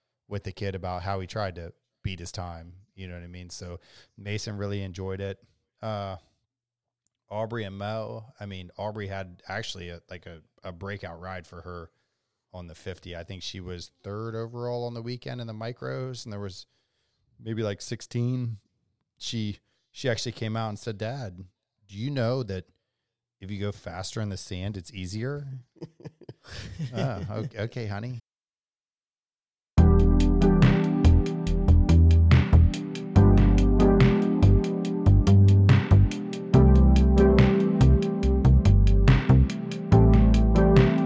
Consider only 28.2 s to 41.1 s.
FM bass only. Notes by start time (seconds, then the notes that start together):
29.78 E1
31.05 E1
31.47 E1
31.68 E1
31.89 E2
32.53 E1
33.16 G1
34.43 G1
35.06 G1
35.27 G2
35.91 G1
36.54 C2
37.81 C2
38.23 C2
38.45 C2
38.65 G1
39.29 C2
39.92 A1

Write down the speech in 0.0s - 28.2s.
with the kid about how he tried to beat his time. You know what I mean? So Mason really enjoyed it. Uh, Aubrey and Mo, I mean, Aubrey had actually a, like a, a breakout ride for her on the 50. I think she was third overall on the weekend in the micros, and there was maybe like 16. She she actually came out and said, "Dad, do you know that if you go faster in the sand, it's easier?" oh, okay, okay, honey.